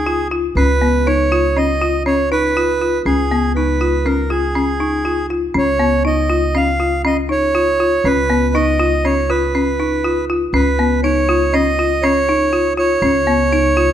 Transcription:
0.00 0.52 C#2 medium
0.00 0.28 G#4 medium
0.06 0.26 F4 medium
0.32 0.51 F4 medium
0.55 3.01 C#2 medium
0.55 0.76 C#4 medium
0.55 1.08 B4 medium
0.82 1.01 B3 medium
1.06 1.26 D#4 medium
1.06 1.58 C#5 medium
1.32 1.51 F4 medium
1.57 1.76 C#4 medium
1.57 2.03 D#5 medium
1.82 2.01 F4 medium
2.06 2.25 C#4 medium
2.06 2.30 C#5 medium
2.32 2.51 D#4 medium
2.32 3.02 B4 medium
2.57 2.76 F4 medium
2.82 3.00 F4 medium
3.05 5.51 C#2 medium
3.05 3.25 C#4 medium
3.05 3.52 G#4 medium
3.31 3.50 B3 medium
3.56 3.75 D#4 medium
3.56 4.07 B4 medium
3.81 4.00 F4 medium
4.05 4.25 C#4 medium
4.05 4.31 A#4 medium
4.30 4.50 F4 medium
4.30 5.26 G#4 medium
4.55 4.75 C#4 medium
4.80 4.99 D#4 medium
5.05 5.24 F4 medium
5.30 5.49 F4 medium
5.54 8.00 C#2 medium
5.54 5.74 C#4 medium
5.54 6.03 C#5 medium
5.79 5.99 B3 medium
6.05 6.24 D#4 medium
6.05 6.57 D#5 medium
6.30 6.49 F4 medium
6.55 6.74 C#4 medium
6.55 7.02 F5 medium
6.80 6.99 F4 medium
7.05 7.24 C#4 medium
7.05 7.17 D#5 medium
7.29 7.49 D#4 medium
7.29 8.08 C#5 medium
7.55 7.74 F4 medium
7.80 7.99 F4 medium
8.04 10.50 C#2 medium
8.04 8.24 C#4 medium
8.04 8.56 B4 medium
8.30 8.49 B3 medium
8.55 8.74 D#4 medium
8.55 9.06 D#5 medium
8.80 8.99 F4 medium
9.05 9.24 C#4 medium
9.05 9.30 C#5 medium
9.29 9.49 F4 medium
9.29 10.25 B4 medium
9.55 9.74 C#4 medium
9.80 9.99 D#4 medium
10.04 10.23 F4 medium
10.30 10.49 F4 medium
10.53 12.98 C#2 medium
10.53 10.73 C#4 medium
10.53 11.01 B4 medium
10.79 10.98 B3 medium
11.03 11.23 D#4 medium
11.03 11.55 C#5 medium
11.29 11.48 F4 medium
11.53 11.73 C#4 medium
11.53 12.05 D#5 medium
11.79 11.98 F4 medium
12.02 12.22 C#4 medium
12.02 12.73 C#5 medium
12.29 12.48 D#4 medium
12.53 12.72 F4 medium
12.78 12.97 F4 medium
12.78 13.93 C#5 medium
13.02 13.93 C#2 medium
13.02 13.22 C#4 medium
13.27 13.46 B3 medium
13.53 13.72 D#4 medium
13.77 13.93 F4 medium

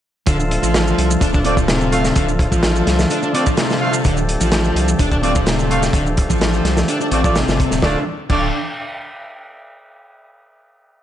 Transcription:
0.27 0.59 D1 medium
0.27 7.79 D3 medium
0.27 0.36 D3 medium
0.27 7.79 F3 medium
0.27 7.79 A3 medium
0.27 4.01 F4 medium
0.27 7.79 A4 medium
0.27 kick loud
0.27 closed hi-hat medium
0.27 shaker medium
0.40 shaker soft
0.51 closed hi-hat medium
0.63 0.95 A1 medium
0.63 1.09 F3 medium
0.63 closed hi-hat soft
0.63 shaker medium
0.74 snare loud
0.74 closed hi-hat medium
0.74 shaker medium
0.87 shaker soft
0.98 1.17 C2 loud
0.98 closed hi-hat medium
1.11 shaker medium
1.21 2.12 D1 loud
1.21 1.30 D4 medium
1.21 kick loud
1.21 closed hi-hat medium
1.21 shaker medium
1.34 1.39 D4 medium
1.34 kick loud
1.34 shaker soft
1.45 1.60 A3 medium
1.45 1.54 C4 medium
1.45 1.60 D4 medium
1.45 1.60 F4 medium
1.45 1.60 D5 medium
1.45 closed hi-hat medium
1.57 1.68 F3 medium
1.57 kick medium
1.57 shaker medium
1.68 2.15 C3 medium
1.68 snare loud
1.68 closed hi-hat medium
1.68 shaker medium
1.81 shaker soft
1.92 2.07 A3 medium
1.92 2.07 F4 medium
1.92 2.07 F5 medium
1.92 closed hi-hat medium
2.05 snare soft
2.05 shaker medium
2.16 2.48 D1 loud
2.16 2.25 D3 medium
2.16 kick medium
2.16 closed hi-hat medium
2.16 shaker medium
2.29 shaker soft
2.39 kick loud
2.39 closed hi-hat medium
2.52 2.83 A1 medium
2.52 2.98 F3 medium
2.52 kick medium
2.52 shaker medium
2.63 snare loud
2.63 closed hi-hat medium
2.63 shaker medium
2.76 shaker soft
2.87 3.06 C2 loud
2.87 snare soft
2.87 closed hi-hat medium
2.99 snare soft
2.99 shaker medium
3.10 3.19 D4 medium
3.10 closed hi-hat medium
3.10 shaker medium
3.23 3.28 D4 medium
3.23 shaker soft
3.34 3.48 A3 medium
3.34 3.43 C4 medium
3.34 3.49 D4 medium
3.34 3.49 F4 medium
3.34 3.49 D5 medium
3.34 closed hi-hat medium
3.46 3.57 F3 medium
3.46 kick loud
3.46 shaker medium
3.57 4.04 C3 medium
3.57 snare loud
3.57 closed hi-hat medium
3.57 shaker medium
3.70 snare medium
3.70 shaker soft
3.81 3.96 A3 medium
3.81 3.96 F4 medium
3.81 3.96 F5 loud
3.93 shaker medium
4.05 4.37 D1 loud
4.05 4.14 D3 medium
4.05 7.79 G4 medium
4.05 kick loud
4.05 closed hi-hat medium
4.05 shaker medium
4.17 shaker soft
4.29 closed hi-hat medium
4.41 4.72 A1 medium
4.41 4.87 F3 medium
4.41 closed hi-hat soft
4.41 shaker medium
4.52 snare loud
4.52 closed hi-hat medium
4.52 shaker medium
4.64 shaker soft
4.75 4.95 C2 loud
4.75 closed hi-hat medium
4.88 shaker medium
4.99 5.90 D1 loud
4.99 5.08 D4 medium
4.99 kick loud
4.99 closed hi-hat medium
4.99 shaker medium
5.12 5.17 D4 medium
5.12 kick medium
5.12 shaker soft
5.23 5.38 A3 medium
5.23 5.32 C4 medium
5.23 5.38 D4 medium
5.23 5.38 F4 medium
5.23 5.38 D5 medium
5.23 closed hi-hat medium
5.35 5.46 F3 medium
5.35 kick medium
5.35 shaker medium
5.47 5.93 C3 medium
5.47 snare loud
5.47 closed hi-hat medium
5.47 shaker medium
5.59 shaker soft
5.70 5.85 A3 medium
5.70 5.85 F4 medium
5.70 5.85 F5 medium
5.70 closed hi-hat medium
5.83 snare soft
5.83 shaker medium
5.93 6.26 D1 loud
5.93 6.03 D3 medium
5.93 kick loud
5.93 closed hi-hat medium
5.93 shaker medium
6.06 shaker soft
6.17 kick loud
6.17 closed hi-hat medium
6.30 6.61 A1 medium
6.30 6.76 F3 medium
6.30 kick medium
6.30 shaker medium
6.41 snare loud
6.41 closed hi-hat medium
6.41 shaker soft
6.54 shaker soft
6.64 6.84 C2 loud
6.64 snare soft
6.64 closed hi-hat medium
6.77 snare soft
6.77 shaker medium
6.88 6.97 D4 medium
6.88 closed hi-hat medium
6.88 shaker medium
7.01 7.06 D4 medium
7.01 shaker soft
7.11 7.44 A1 medium
7.11 7.23 A3 medium
7.11 7.21 C4 medium
7.11 7.23 D4 medium
7.11 7.23 F4 medium
7.11 7.23 D5 medium
7.11 closed hi-hat medium
7.24 7.35 F3 medium
7.24 7.38 A3 medium
7.24 7.38 D4 medium
7.24 7.38 F4 medium
7.24 7.38 D5 medium
7.24 kick medium
7.24 shaker medium
7.36 7.82 C3 medium
7.36 snare loud
7.36 closed hi-hat medium
7.36 shaker medium
7.48 7.67 G1 medium
7.48 snare medium
7.48 shaker soft
7.60 kick medium
7.60 closed hi-hat medium
7.71 7.81 D1 medium
7.71 snare soft
7.71 shaker medium
7.82 7.96 D1 loud
7.82 8.05 D3 medium
7.82 7.97 D3 medium
7.82 8.05 F3 medium
7.82 8.05 A3 medium
7.82 7.97 A3 medium
7.82 7.97 D4 medium
7.82 8.05 F4 medium
7.82 7.97 F4 medium
7.82 8.05 A4 medium
7.82 7.97 D5 medium
7.82 kick loud
7.82 snare medium
8.30 8.52 D1 loud
8.30 8.52 D3 medium
8.30 8.48 A3 medium
8.30 8.48 D4 medium
8.30 8.48 F4 medium
8.30 8.48 D5 medium
8.30 kick loud
8.30 crash medium

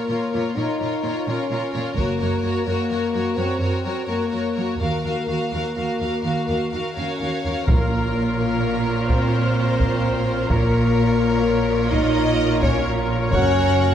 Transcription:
0.00 0.54 A#3 medium
0.07 0.18 A#2 soft
0.07 0.32 F4 soft
0.07 0.32 A#4 soft
0.07 0.32 C#5 soft
0.33 0.42 A#2 soft
0.33 0.56 F4 soft
0.33 0.55 A#4 soft
0.33 0.55 C#5 soft
0.56 0.65 A#2 soft
0.56 1.27 D#4 medium
0.56 0.79 F4 soft
0.56 0.79 A#4 soft
0.56 0.79 C#5 soft
0.80 0.89 A#2 soft
0.80 1.03 F4 soft
0.80 1.02 A#4 soft
0.80 1.02 C#5 soft
1.03 1.12 A#2 soft
1.03 1.26 F4 soft
1.03 1.26 A#4 soft
1.03 1.26 C#5 soft
1.27 1.35 A#2 soft
1.27 1.97 C#4 medium
1.27 1.50 F4 soft
1.27 1.49 A#4 soft
1.27 1.50 C#5 soft
1.50 1.59 A#2 soft
1.50 1.72 F4 soft
1.50 1.72 A#4 soft
1.50 1.72 C#5 soft
1.73 1.83 A#2 soft
1.73 1.96 F4 soft
1.73 1.94 A#4 soft
1.73 1.95 C#5 soft
1.96 2.19 F#1 medium
1.96 2.06 F#2 soft
1.96 2.65 A#3 medium
1.96 2.20 F#4 soft
1.96 2.18 A#4 soft
1.96 2.18 C#5 soft
1.96 taiko soft
2.19 2.28 F#2 soft
2.19 2.43 F#4 soft
2.19 2.41 A#4 soft
2.19 2.42 C#5 soft
2.42 2.52 F#2 soft
2.42 2.67 F#4 soft
2.42 2.64 A#4 soft
2.42 2.66 C#5 soft
2.65 2.75 F#2 soft
2.65 3.36 A#3 medium
2.65 2.90 F#4 soft
2.65 2.89 A#4 soft
2.65 2.91 C#5 soft
2.90 2.98 F#2 soft
2.90 3.13 F#4 soft
2.90 3.13 A#4 soft
2.90 3.12 C#5 soft
3.14 3.22 F#2 soft
3.14 3.37 F#4 soft
3.14 3.35 A#4 soft
3.14 3.35 C#5 soft
3.36 3.46 F#2 medium
3.36 4.08 C4 medium
3.36 3.60 F#4 soft
3.36 3.59 A#4 soft
3.36 3.60 C#5 soft
3.60 3.68 F#2 medium
3.60 3.84 F#4 soft
3.60 3.83 A#4 soft
3.60 3.83 C#5 soft
3.84 3.93 F#2 soft
3.84 4.07 F#4 soft
3.84 4.06 A#4 soft
3.84 4.05 C#5 soft
4.07 4.16 F#2 soft
4.07 4.78 A#3 medium
4.07 4.31 F#4 soft
4.07 4.29 A#4 soft
4.07 4.30 C#5 soft
4.30 4.40 F#2 soft
4.30 4.55 F#4 soft
4.30 4.53 A#4 soft
4.30 4.55 C#5 soft
4.54 4.65 F#2 soft
4.54 4.79 F#4 soft
4.54 4.77 A#4 soft
4.54 4.79 C#5 soft
4.78 5.02 D#2 soft
4.78 4.88 D#2 soft
4.78 6.79 A#3 medium
4.78 5.03 F#4 soft
4.78 5.02 A#4 soft
4.78 5.04 F5 soft
5.03 5.12 D#2 soft
5.03 5.26 F#4 soft
5.03 5.27 A#4 soft
5.03 5.28 F5 soft
5.27 5.36 D#2 soft
5.27 5.51 F#4 soft
5.27 5.50 A#4 soft
5.27 5.51 F5 soft
5.51 5.61 D#2 soft
5.51 5.74 F#4 soft
5.51 5.75 A#4 soft
5.51 5.75 F5 soft
5.75 5.84 D#2 soft
5.75 5.99 F#4 soft
5.75 5.97 A#4 soft
5.75 5.99 F5 soft
5.98 6.09 D#2 soft
5.98 6.22 F#4 soft
5.98 6.21 A#4 soft
5.98 6.22 F5 soft
6.22 6.33 D#2 soft
6.22 6.47 F#4 soft
6.22 6.45 A#4 soft
6.22 6.47 F5 soft
6.47 6.57 D#2 soft
6.47 6.70 F#4 soft
6.47 6.70 A#4 soft
6.47 6.71 F5 soft
6.71 6.82 D#2 soft
6.71 6.95 F#4 soft
6.71 6.95 A#4 soft
6.71 6.94 F5 soft
6.95 7.06 D#2 soft
6.95 7.64 C#4 soft
6.95 7.19 F#4 soft
6.95 7.18 A#4 soft
6.95 7.64 C#5 soft
6.95 7.19 F5 soft
7.19 7.29 D#2 soft
7.19 7.44 F#4 soft
7.19 7.42 A#4 soft
7.19 7.43 F5 soft
7.43 7.53 D#2 soft
7.43 7.68 F#4 soft
7.43 7.66 A#4 soft
7.43 7.68 F5 soft
7.67 10.47 A#1 soft
7.67 8.35 A#2 medium
7.67 10.47 A#2 soft
7.67 10.46 A#3 soft
7.67 8.38 A#3 medium
7.67 10.47 F4 soft
7.67 10.46 A#4 soft
7.67 8.37 A#4 medium
7.67 10.47 A#4 soft
7.67 10.46 C#5 soft
7.67 10.46 F5 soft
7.67 taiko medium
8.38 9.08 A#3 medium
8.38 9.08 A#4 soft
9.09 10.51 C4 medium
9.09 10.48 C5 medium
9.09 taiko medium
9.80 taiko medium
10.49 13.28 A#1 soft
10.49 13.28 A#2 soft
10.49 11.89 A#3 medium
10.49 13.94 A#3 soft
10.49 13.29 F4 medium
10.49 11.91 A#4 medium
10.49 13.94 A#4 medium
10.49 13.94 A#4 soft
10.49 13.28 C#5 medium
10.49 13.29 C#5 soft
10.49 taiko medium
11.91 12.61 D#4 medium
11.91 12.62 D#5 medium
11.91 taiko medium
12.61 12.85 C#4 medium
12.61 12.85 C#5 medium
12.61 taiko medium
13.31 13.94 F#1 medium
13.31 13.94 F#2 medium
13.31 13.94 C#4 loud
13.31 13.94 F#4 medium
13.31 13.94 C#5 medium
13.31 13.94 F#5 medium
13.31 taiko medium

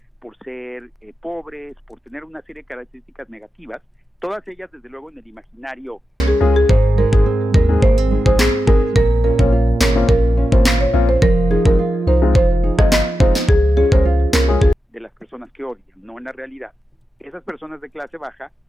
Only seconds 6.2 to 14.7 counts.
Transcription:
6.20 6.34 C2 medium
6.20 6.41 G#3 medium
6.20 6.75 C#4 medium
6.20 7.36 F4 medium
6.28 6.38 G#4 medium
6.41 6.64 C#2 medium
6.41 6.53 G#3 medium
6.41 6.97 G#3 medium
6.41 6.53 C#4 medium
6.41 6.53 F4 medium
6.41 6.53 G#4 medium
6.56 6.67 G#4 medium
6.69 7.05 G#1 loud
6.69 8.95 G#2 medium
6.69 6.81 C5 medium
6.69 kick loud
6.97 7.53 G#3 medium
6.97 7.03 D#4 soft
6.97 7.04 G#4 soft
6.97 7.10 A#4 medium
7.12 7.24 G#1 medium
7.12 7.23 G#3 medium
7.12 7.23 C4 medium
7.12 7.23 D#4 medium
7.12 7.23 G#4 medium
7.12 kick medium
7.26 7.82 C4 medium
7.54 7.78 D#2 medium
7.54 8.10 G#3 medium
7.54 7.60 D#4 soft
7.54 7.60 A#4 soft
7.54 7.66 A#4 medium
7.54 kick medium
7.69 7.80 G#3 medium
7.69 7.80 C4 medium
7.69 7.80 D#4 medium
7.69 7.80 G#4 medium
7.82 8.18 G#1 loud
7.82 7.98 A#3 medium
7.82 7.94 C5 medium
7.82 kick medium
7.98 8.38 C4 medium
8.11 8.66 G#3 medium
8.11 8.17 D#4 soft
8.11 8.17 G#4 soft
8.26 8.49 A#1 medium
8.26 8.36 G#3 medium
8.26 8.36 C4 medium
8.26 8.36 D#4 medium
8.26 8.37 G#4 medium
8.26 8.36 C5 medium
8.26 kick loud
8.39 9.24 C4 medium
8.39 8.51 G#4 medium
8.39 snare loud
8.39 clap loud
8.67 8.80 G#1 medium
8.67 8.79 G#3 medium
8.67 9.02 G#3 medium
8.67 8.79 C4 medium
8.67 8.79 D#4 medium
8.67 8.80 G#4 medium
8.67 8.79 A#4 medium
8.67 kick medium
8.96 9.31 A#1 loud
8.96 11.22 A#2 medium
8.96 9.08 A#4 loud
8.96 kick loud
9.24 9.30 C#4 soft
9.24 9.79 C#4 medium
9.24 9.30 F4 soft
9.24 9.36 A#4 medium
9.39 9.73 A#1 medium
9.39 9.50 A#3 medium
9.39 9.50 C4 medium
9.39 9.50 C#4 medium
9.39 9.50 F4 medium
9.39 9.50 C#5 medium
9.39 kick medium
9.52 10.08 F4 medium
9.80 10.04 G#1 medium
9.80 10.36 C#4 medium
9.80 9.87 C#4 soft
9.80 9.87 G#4 soft
9.80 9.93 A#4 medium
9.80 snare loud
9.80 clap medium
9.95 10.06 A#3 medium
9.95 10.06 C4 medium
9.95 10.06 C#4 medium
9.95 10.06 F4 medium
10.09 10.44 A#1 loud
10.09 10.65 F4 medium
10.09 10.21 A#4 medium
10.09 kick medium
10.37 10.43 C#4 soft
10.37 10.93 C#4 medium
10.37 10.43 F4 soft
10.52 10.86 G#1 loud
10.52 10.63 A#3 medium
10.52 10.63 C4 medium
10.52 10.63 C#4 medium
10.52 10.63 F4 medium
10.52 10.63 C5 medium
10.52 kick medium
10.65 11.54 F4 medium
10.65 snare loud
10.65 clap loud
10.81 10.91 C#5 medium
10.93 11.17 A#1 medium
10.93 11.06 A#3 medium
10.93 11.06 C4 medium
10.93 11.06 C#4 medium
10.93 11.28 C#4 medium
10.93 11.06 F4 medium
11.09 11.19 C5 medium
11.22 11.58 F1 loud
11.22 14.72 F3 medium
11.22 11.34 A#4 medium
11.22 kick loud
11.50 11.56 D#4 soft
11.50 12.06 D#4 medium
11.50 11.56 F4 soft
11.50 11.63 G#4 medium
11.65 11.76 F1 medium
11.65 11.76 G#3 medium
11.65 11.76 C4 medium
11.65 11.76 D#4 medium
11.65 11.76 F4 medium
11.65 11.76 A#4 medium
11.65 kick medium
11.79 12.35 F4 medium
12.07 12.37 C2 medium
12.07 12.13 D#4 soft
12.07 12.62 D#4 medium
12.07 12.13 F4 soft
12.07 12.19 C5 medium
12.22 12.33 G#3 medium
12.22 12.33 C4 medium
12.22 12.33 D#4 medium
12.22 12.33 F4 medium
12.35 12.71 F1 loud
12.35 12.92 F4 medium
12.35 12.47 C5 medium
12.35 kick medium
12.63 12.70 D#4 soft
12.63 13.19 D#4 medium
12.63 12.70 G#4 soft
12.78 13.02 G1 loud
12.78 12.89 G#3 medium
12.78 12.89 C4 medium
12.78 12.89 D#4 medium
12.78 12.89 F4 medium
12.78 12.89 D#5 medium
12.78 kick medium
12.78 cross-stick medium
12.92 14.05 F4 medium
12.92 13.04 D#5 medium
12.92 snare loud
12.92 clap loud
13.20 13.33 F1 medium
13.20 13.32 G#3 medium
13.20 13.32 C4 medium
13.20 13.32 D#4 medium
13.20 13.55 D#4 medium
13.20 13.32 F4 medium
13.20 13.32 C5 medium
13.20 kick medium
13.35 snare medium
13.49 13.84 C#2 loud
13.49 13.61 G#4 medium
13.49 kick loud
13.77 14.32 C#4 medium
13.77 13.83 F4 soft
13.77 13.83 G#4 soft
13.77 13.89 G#4 medium
13.92 14.26 C#2 medium
13.92 14.03 G#3 medium
13.92 14.03 C#4 medium
13.92 14.03 F4 medium
13.92 14.03 A#4 medium
13.92 14.02 C5 medium
13.92 kick medium
14.05 14.61 F4 medium
14.33 14.57 C2 medium
14.33 14.73 C#4 medium
14.33 14.39 F4 soft
14.33 14.40 G#4 soft
14.33 14.45 A#4 medium
14.33 snare loud
14.33 clap medium
14.48 14.59 G#3 medium
14.48 14.59 C#4 medium
14.48 14.59 F4 medium
14.48 14.59 G#4 medium
14.61 14.73 C#2 loud
14.61 14.73 F4 medium
14.61 14.73 G#4 medium
14.61 kick medium

